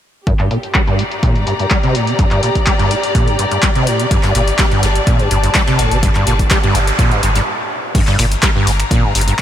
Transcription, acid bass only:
0.27 G2
0.39 G2
0.51 A#2
0.75 G3
0.87 G2
0.99 A2
1.23 A#2
1.35 G2
1.47 G2
1.59 G2
1.71 G3
1.83 C3
1.95 A2
2.07 C3
2.19 G2
2.31 G2
2.43 A#2
2.67 G3
2.79 G2
2.91 A2
3.15 A#2
3.27 G2
3.39 G2
3.51 G2
3.63 G3
3.75 C3
3.87 A2
3.99 C3
4.11 G2
4.23 G2
4.35 A#2
4.59 G3
4.71 G2
4.83 A2
5.07 A#2
5.20 G2
5.31 G2
5.43 G2
5.55 G3
5.68 C3
5.79 A2
5.92 C3
6.03 G2
6.16 G2
6.27 A#2
6.51 G3
6.64 G2
6.75 A2
6.99 A#2
7.11 G2
7.23 G2
7.35 G2
7.95 G2
8.07 G2
8.19 A#2
8.43 G3
8.55 G2
8.67 A2
8.91 A#2
9.03 G2
9.15 G2
9.27 G2

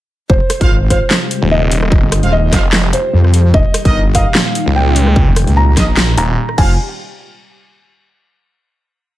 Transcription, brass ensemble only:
0.61 F4 C5 F5
0.90 F4 C5 F5
2.23 F4 C5 F5
2.53 F4 C5 F5
3.85 D#4 A#4 D#5
4.15 D#4 A#4 D#5
5.77 D#4 A#4 D#5
6.58 F4 C5 F5

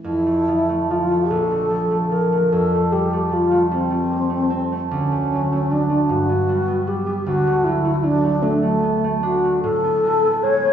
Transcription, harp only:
Already playing: E4
0.04 F2
0.27 A3
0.48 F3
0.69 A3
0.90 F3
1.11 A3
1.31 A#1
1.51 A3
1.70 F3
1.91 A3
2.12 F3
2.32 A3
2.52 F2
2.74 A3
2.92 G3
3.13 A3
3.31 G3
3.51 A3
3.71 G3
3.90 A3
4.11 A#3
4.30 A3
4.50 C4
4.72 A3
4.91 D2
5.12 A3
5.33 F#3
5.52 A3
5.71 F#3
5.89 A3
6.09 G2
6.29 B3
6.49 G3
6.68 B3
6.87 G3
7.06 B3
7.26 D2
7.47 A3
7.66 F#3
7.85 A3
8.03 F#3
8.23 A3
8.43 F#3
8.63 A3
8.83 B3
9.04 A3
9.23 D4
9.45 A3
9.64 A2
9.84 B3
10.04 G#3
10.24 B3
10.44 G#3
10.65 B3

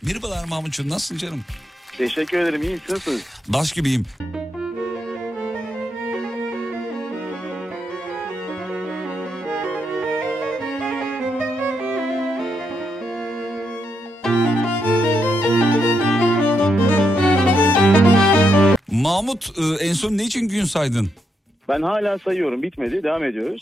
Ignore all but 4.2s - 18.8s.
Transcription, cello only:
Already playing: F2
4.75 F#4
4.95 F4
5.06 F#4
5.15 F4
5.35 A4
5.54 A#4
5.64 A4
5.74 C5
5.93 A#4
6.13 F#4
6.24 G#4
6.33 A#4
6.52 F#4
6.72 F4
6.92 C#4
7.11 D#4
7.31 C#4
7.42 D#4
7.51 C#4
7.71 F4
7.90 F#4
8.00 F4
8.10 G#4
8.29 F#4
8.48 D#4
8.59 F4
8.67 F#4
8.87 D#4
9.06 C#4
9.25 C4
9.44 G#4
9.64 F#4
9.75 G#4
9.83 F#4
10.03 A#4
10.22 C5
10.41 C#5
10.52 C5
10.61 A#4
10.81 G#4
10.91 A#4
11.01 G#4
11.20 C5
11.40 D#5
11.59 C#5
11.70 C5
11.79 G4
11.99 E4
12.10 F4
12.19 E4
12.39 A4
12.59 F4
12.70 C#4
12.80 D#4
13.00 F4
14.24 A#2
14.83 A2
15.43 A#2
16.01 A#2
16.59 G2
17.17 F#2
17.76 G2
18.34 G2

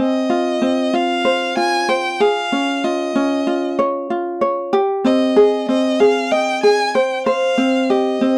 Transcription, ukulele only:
Already playing: G#4
0.00 C4
0.30 F4
0.62 C4
0.93 F4
1.25 C5
1.57 F4
1.89 C5
2.20 G#4
2.52 C#4
2.84 F4
3.15 C#4
3.47 F4
3.79 C#5
4.10 F4
4.41 C#5
4.73 G4
5.04 C4
5.36 G#4
5.69 C4
6.00 G#4
6.32 D#5
6.63 G#4
6.95 C5
7.26 C5
7.58 C4
7.90 G4
8.21 C4

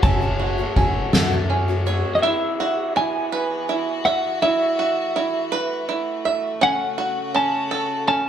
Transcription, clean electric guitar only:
0.03 A5
2.15 D#5
2.22 E5
2.97 G#5
4.05 F#5
4.42 E5
6.63 F#5
7.36 A5
8.08 A5

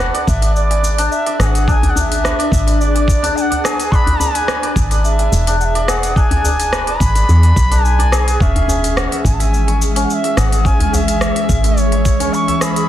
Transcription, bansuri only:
Already playing: F#5
0.28 E5
0.56 D5
1.12 E5
1.41 G#5
1.46 F#5
1.68 G#5 A5
1.90 F#5
1.97 E5 F#5
2.81 D5
3.36 G#5
3.41 F#5
3.65 G#5
3.91 B5 C#6
4.20 G#5
5.04 E5
5.60 F#5
5.64 E5
5.88 F#5
6.16 G#5
6.99 B5
7.85 G#5
8.41 E5
8.97 F#5
9.25 G#5
9.33 A5
9.41 G#5
10.03 F#5
10.10 E5 F#5
10.38 F#5
10.66 G#5
10.94 E5
11.79 C#5
12.34 C#6
12.63 B5

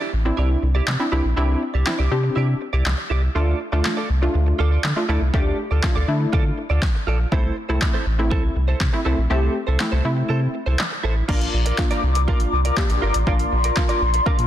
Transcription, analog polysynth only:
0.25 C4 D4 E4
0.99 C4 D4 E4
1.12 C4 D4 E4
1.37 C4 D4 E4
1.86 C4 D4 E4
2.11 C4 D4 G4
3.35 A3 D4 F4
3.72 A3 D4 F4
4.22 A3 D4 F4
4.96 A3 D4 F4
5.09 A3 D4 E4
5.34 A3 D4 G4
5.83 A3 D4 F4
6.08 A3 D4 E4
7.32 A3 C4 E4
7.69 A3 C4 E4
8.19 A3 C4 E4
8.93 A3 C4 E4
9.05 A3 C4 E4
9.30 A3 C4 G4
9.80 A3 C4 E4
10.05 A3 C4 E4
11.28 A#3 D4 F4
11.78 A#3 D4 F4
12.28 A#3 D4 F4
12.77 A#3 D4 G4
13.27 A#3 D4 F4
13.76 A#3 D4 F4
14.26 A#3 D4 F4

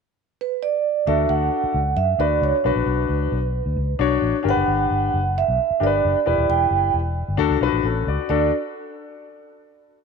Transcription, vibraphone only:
0.41 B4
0.63 D5
1.07 E5
1.29 F#5
1.97 E5
2.20 D5
2.44 C#5
2.67 B4
4.49 F#5
5.38 E5
5.83 D5
6.50 G5
8.29 D5

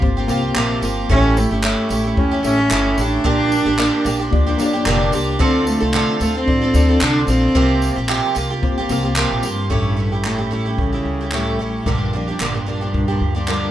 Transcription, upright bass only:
0.02 G1
0.28 C2
0.55 A#1
0.82 G1
1.10 A1
1.51 G1
1.90 A1
2.17 E2
2.44 A1
2.71 G1
2.97 A1
3.25 A#1
3.66 A1
4.05 A#1
4.33 D2
4.59 G1
4.86 F1
5.13 C2
5.40 D2
5.82 C2
6.20 D2
6.48 A1
6.74 D2
7.01 C2
7.28 A#1
7.55 C2
7.97 A#1
8.36 C2
8.63 G1
8.89 C2
9.32 A#1
9.43 G1
9.71 A1
10.24 G1
10.51 A1
10.78 A1
11.05 C#2
11.59 A1
11.86 A#1
12.40 A1
12.66 A#1
12.94 A#1
13.21 D2

